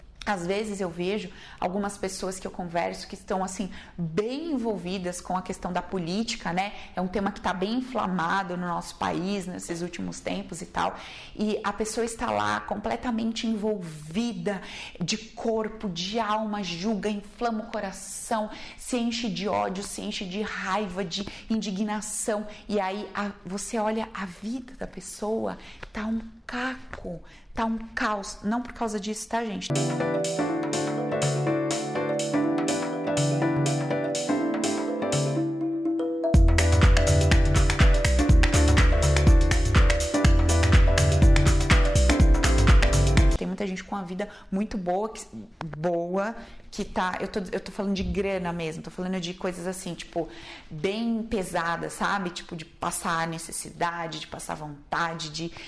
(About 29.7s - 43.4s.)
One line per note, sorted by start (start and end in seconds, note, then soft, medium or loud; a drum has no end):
29.70 30.47 E3 medium
29.70 30.47 B3 medium
29.70 29.98 D4 medium
29.70 29.98 E4 medium
29.70 29.98 G4 medium
29.70 30.47 G4 medium
29.70 29.98 B4 medium
29.70 29.98 D5 loud
29.70 34.35 F#5 medium
29.75 29.88 G4 loud
29.75 open hi-hat medium
29.75 darbuka ka medium
29.90 darbuka tek medium
30.00 30.14 D4 medium
30.00 30.14 E4 medium
30.00 30.14 G4 medium
30.00 30.14 B4 medium
30.00 30.13 B4 medium
30.00 30.14 D5 loud
30.14 30.20 D5 medium
30.24 open hi-hat medium
30.39 30.48 D4 loud
30.39 30.71 D4 medium
30.39 30.71 F#4 medium
30.39 30.71 A4 medium
30.39 30.71 C5 medium
30.39 30.71 D5 medium
30.48 32.42 D3 medium
30.48 32.42 A3 medium
30.48 32.42 E4 medium
30.48 30.61 E4 medium
30.63 darbuka ka medium
30.73 31.08 D4 medium
30.73 31.08 F#4 medium
30.73 30.86 F#4 medium
30.73 31.08 A4 medium
30.73 31.08 C5 medium
30.73 31.08 D5 medium
30.73 open hi-hat medium
30.87 darbuka tek medium
30.98 31.11 B4 medium
31.12 31.44 D4 medium
31.12 31.44 F#4 medium
31.12 31.44 A4 medium
31.12 31.44 C5 medium
31.12 31.17 D5 medium
31.12 31.44 E5 medium
31.22 open hi-hat medium
31.22 darbuka ka medium
31.22 darbuka tek medium
31.22 darbuka dum medium
31.36 31.42 F#4 medium
31.46 31.93 D4 medium
31.46 31.59 E4 medium
31.46 31.93 F#4 medium
31.46 31.93 A4 medium
31.46 31.93 C5 medium
31.46 31.93 D5 loud
31.71 31.83 F#4 loud
31.71 open hi-hat medium
31.71 darbuka tek medium
31.95 32.09 D4 medium
31.95 32.09 F#4 medium
31.95 32.09 A4 medium
31.95 32.08 B4 medium
31.95 32.09 C5 medium
31.95 32.09 D5 loud
32.09 32.15 D5 medium
32.19 open hi-hat medium
32.34 32.43 D4 loud
32.34 32.66 D4 medium
32.34 32.66 E4 medium
32.34 32.66 G4 medium
32.34 32.66 B4 medium
32.34 32.66 D5 medium
32.34 darbuka tek medium
32.44 34.37 E3 medium
32.44 34.37 B3 medium
32.44 32.57 E4 medium
32.44 34.37 G4 medium
32.58 darbuka ka loud
32.68 33.04 D4 medium
32.68 33.04 E4 medium
32.68 32.81 G4 medium
32.68 33.04 G4 medium
32.68 33.04 B4 medium
32.68 33.04 D5 medium
32.68 open hi-hat medium
32.82 darbuka tek medium
32.93 33.06 B4 medium
33.07 33.39 D4 medium
33.07 33.39 E4 medium
33.07 33.39 G4 medium
33.07 33.39 B4 medium
33.07 33.12 D5 medium
33.07 33.39 E5 loud
33.17 open hi-hat medium
33.17 darbuka ka medium
33.17 darbuka tek medium
33.17 darbuka dum medium
33.31 33.37 G4 medium
33.42 33.88 D4 medium
33.42 33.54 E4 medium
33.42 33.88 E4 medium
33.42 33.88 G4 medium
33.42 33.88 B4 medium
33.42 33.88 D5 loud
33.56 darbuka dum medium
33.66 33.78 G4 loud
33.66 open hi-hat medium
33.66 darbuka ka medium
33.81 darbuka tek medium
33.90 34.04 D4 medium
33.90 34.04 E4 medium
33.90 34.04 G4 medium
33.90 34.04 B4 medium
33.90 34.04 D5 loud
34.04 34.10 D5 medium
34.15 open hi-hat medium
34.29 34.61 C4 medium
34.29 34.38 D4 loud
34.29 34.61 E4 medium
34.29 34.61 G4 medium
34.29 34.61 A4 medium
34.29 34.61 C5 medium
34.39 35.36 A3 medium
34.39 35.36 C4 medium
34.39 34.52 E4 medium
34.39 35.36 E4 medium
34.39 35.36 B5 medium
34.54 darbuka ka medium
34.63 34.99 C4 medium
34.63 34.99 E4 medium
34.63 34.76 G4 medium
34.63 34.99 G4 medium
34.63 34.99 A4 medium
34.63 34.99 C5 medium
34.63 open hi-hat medium
34.78 darbuka tek medium
34.88 35.01 B4 medium
35.02 35.34 C4 medium
35.02 35.34 E4 medium
35.02 35.34 G4 medium
35.02 35.34 A4 medium
35.02 35.08 D5 medium
35.02 35.34 D5 medium
35.12 open hi-hat medium
35.12 darbuka ka medium
35.12 darbuka tek medium
35.12 darbuka dum medium
35.26 35.32 G4 medium
35.36 35.49 E4 medium
35.61 35.74 E4 medium
35.85 35.93 E4 medium
35.99 36.09 B4 loud
36.24 36.33 E5 medium
36.34 37.74 E2 medium
36.34 36.47 E4 medium
36.34 kick loud
36.34 cabasa medium
36.48 darbuka ka loud
36.58 36.94 D4 medium
36.58 36.94 E4 medium
36.58 36.94 G4 medium
36.58 36.71 G4 loud
36.58 36.94 B4 medium
36.58 36.94 D5 medium
36.58 finger snap loud
36.58 open hi-hat loud
36.58 cabasa medium
36.72 closed hi-hat medium
36.72 mid tom medium
36.72 darbuka tek medium
36.72 cabasa soft
36.83 36.96 B4 medium
36.83 kick loud
36.83 clap loud
36.83 cabasa soft
36.97 37.29 D4 medium
36.97 37.29 E4 medium
36.97 37.29 G4 medium
36.97 37.29 B4 medium
36.97 37.03 D5 medium
36.97 37.29 E5 loud
36.97 finger snap medium
37.07 mid tom medium
37.07 open hi-hat medium
37.07 darbuka ka medium
37.07 darbuka tek medium
37.07 darbuka dum medium
37.07 cabasa medium
37.21 37.27 G4 medium
37.21 closed hi-hat medium
37.21 cabasa soft
37.31 37.78 D4 medium
37.31 37.44 E4 medium
37.31 37.78 E4 medium
37.31 37.78 G4 medium
37.31 37.78 B4 medium
37.31 37.78 D5 loud
37.31 finger snap loud
37.31 kick loud
37.31 mid tom medium
37.31 cabasa medium
37.45 closed hi-hat soft
37.45 darbuka dum medium
37.56 37.69 G4 loud
37.56 kick medium
37.56 clap soft
37.56 open hi-hat medium
37.56 darbuka ka medium
37.56 cabasa medium
37.70 finger snap medium
37.70 closed hi-hat medium
37.70 darbuka tek medium
37.70 cabasa soft
37.80 37.94 D4 loud
37.80 37.94 E4 medium
37.80 37.94 G4 medium
37.80 37.94 B4 medium
37.80 37.94 D5 loud
37.80 kick loud
37.80 clap loud
37.80 cabasa medium
37.94 38.00 D5 medium
37.94 closed hi-hat soft
38.05 38.21 B1 medium
38.05 finger snap loud
38.05 open hi-hat medium
38.05 cabasa medium
38.19 38.28 D4 loud
38.19 38.51 D4 medium
38.19 38.51 F#4 medium
38.19 38.51 A4 medium
38.19 38.51 C5 medium
38.19 38.51 D5 loud
38.19 closed hi-hat medium
38.19 cabasa soft
38.29 38.45 D2 loud
38.29 38.42 E4 medium
38.29 kick loud
38.29 cabasa medium
38.43 finger snap medium
38.43 darbuka ka loud
38.53 40.05 D2 medium
38.53 38.89 D4 medium
38.53 38.66 F#4 loud
38.53 38.89 F#4 medium
38.53 38.89 A4 medium
38.53 38.89 C5 medium
38.53 38.89 D5 medium
38.53 clap medium
38.53 open hi-hat medium
38.53 cabasa loud
38.68 closed hi-hat medium
38.68 mid tom medium
38.68 darbuka tek medium
38.68 cabasa soft
38.78 38.91 B4 medium
38.78 finger snap medium
38.78 kick loud
38.78 clap medium
38.78 cabasa medium
38.92 39.24 D4 medium
38.92 39.24 F#4 medium
38.92 39.24 A4 medium
38.92 39.24 C5 medium
38.92 38.98 D5 medium
38.92 39.24 E5 loud
39.02 open hi-hat medium
39.02 darbuka ka medium
39.02 darbuka tek medium
39.02 darbuka dum medium
39.02 cabasa loud
39.16 39.22 F#4 medium
39.16 finger snap medium
39.16 closed hi-hat medium
39.16 cabasa soft
39.26 39.73 D4 loud
39.26 39.39 E4 medium
39.26 39.73 F#4 medium
39.26 39.73 A4 medium
39.26 39.73 C5 medium
39.26 39.73 D5 loud
39.26 kick loud
39.26 cabasa medium
39.41 closed hi-hat soft
39.51 39.64 F#4 loud
39.51 finger snap loud
39.51 kick medium
39.51 open hi-hat medium
39.51 darbuka tek medium
39.51 cabasa loud
39.65 closed hi-hat medium
39.65 mid tom medium
39.65 cabasa soft
39.75 39.90 D4 medium
39.75 39.90 F#4 medium
39.75 39.90 A4 medium
39.75 39.89 B4 medium
39.75 39.90 C5 medium
39.75 39.90 D5 loud
39.75 kick loud
39.75 clap loud
39.75 cabasa medium
39.89 39.95 D5 medium
39.89 finger snap medium
39.89 closed hi-hat soft
40.00 open hi-hat medium
40.00 cabasa medium
40.14 40.23 D4 loud
40.14 40.46 D4 medium
40.14 40.46 E4 medium
40.14 40.46 G4 medium
40.14 40.46 B4 medium
40.14 40.46 D5 loud
40.14 closed hi-hat medium
40.14 cabasa soft
40.24 41.64 E2 loud
40.24 40.37 E4 medium
40.24 finger snap loud
40.24 kick loud
40.24 cabasa medium
40.39 darbuka ka loud
40.49 40.84 D4 medium
40.49 40.84 E4 medium
40.49 40.61 G4 loud
40.49 40.84 G4 medium
40.49 40.84 B4 medium
40.49 40.84 D5 medium
40.49 open hi-hat medium
40.49 cabasa loud
40.63 finger snap medium
40.63 closed hi-hat medium
40.63 mid tom medium
40.63 darbuka tek medium
40.63 cabasa soft
40.73 40.87 B4 medium
40.73 kick loud
40.73 clap loud
40.73 cabasa medium
40.87 41.20 D4 medium
40.87 41.20 E4 medium
40.87 41.20 G4 medium
40.87 41.20 B4 medium
40.87 40.93 D5 medium
40.87 41.20 E5 loud
40.98 finger snap loud
40.98 mid tom medium
40.98 open hi-hat medium
40.98 darbuka ka medium
40.98 darbuka tek medium
40.98 darbuka dum medium
40.98 cabasa loud
41.12 41.17 G4 medium
41.12 closed hi-hat medium
41.12 cabasa soft
41.22 41.68 D4 loud
41.22 41.35 E4 medium
41.22 41.68 E4 medium
41.22 41.68 G4 medium
41.22 41.68 B4 medium
41.22 41.68 D5 loud
41.22 kick loud
41.22 mid tom medium
41.22 cabasa medium
41.36 finger snap medium
41.36 closed hi-hat soft
41.36 darbuka dum medium
41.46 41.59 G4 loud
41.46 kick medium
41.46 clap soft
41.46 open hi-hat medium
41.46 darbuka ka medium
41.46 cabasa loud
41.60 closed hi-hat medium
41.60 darbuka tek medium
41.60 cabasa soft
41.71 41.85 D4 loud
41.71 41.85 E4 medium
41.71 41.85 G4 medium
41.71 41.84 B4 medium
41.71 41.85 B4 medium
41.71 41.85 D5 loud
41.71 finger snap medium
41.71 kick loud
41.71 clap loud
41.71 cabasa medium
41.85 41.90 D5 medium
41.85 closed hi-hat soft
41.95 42.11 B1 medium
41.95 open hi-hat medium
41.95 cabasa medium
42.09 42.42 C4 medium
42.09 42.19 D4 loud
42.09 42.42 E4 medium
42.09 42.42 G4 medium
42.09 42.42 A4 medium
42.09 42.42 C5 loud
42.09 finger snap medium
42.09 closed hi-hat medium
42.09 cabasa soft
42.20 42.36 A1 loud
42.20 42.32 E4 medium
42.20 kick loud
42.20 cabasa medium
42.34 darbuka ka loud
42.34 cabasa soft
42.44 43.36 A1 medium
42.44 42.79 C4 medium
42.44 42.79 E4 medium
42.44 42.57 G4 loud
42.44 42.79 G4 medium
42.44 42.79 A4 medium
42.44 42.79 C5 loud
42.44 finger snap medium
42.44 clap medium
42.44 open hi-hat medium
42.44 cabasa loud
42.58 closed hi-hat medium
42.58 mid tom loud
42.58 darbuka tek medium
42.58 cabasa soft
42.68 42.82 B4 medium
42.68 kick loud
42.68 clap loud
42.68 cabasa medium
42.82 43.15 C4 medium
42.82 43.15 E4 medium
42.82 43.15 G4 medium
42.82 43.15 A4 medium
42.82 43.15 D5 loud
42.82 42.88 D5 medium
42.82 finger snap medium
42.93 mid tom medium
42.93 open hi-hat medium
42.93 darbuka ka medium
42.93 darbuka tek medium
42.93 darbuka dum medium
42.93 cabasa loud
43.07 43.12 G4 medium
43.07 closed hi-hat medium
43.07 cabasa soft
43.17 43.36 C4 medium
43.17 43.30 E4 medium
43.17 43.36 E4 medium
43.17 43.36 G4 medium
43.17 43.36 A4 medium
43.17 43.36 C5 loud
43.17 finger snap medium
43.17 kick loud
43.17 cabasa medium
43.31 closed hi-hat soft
43.31 cabasa soft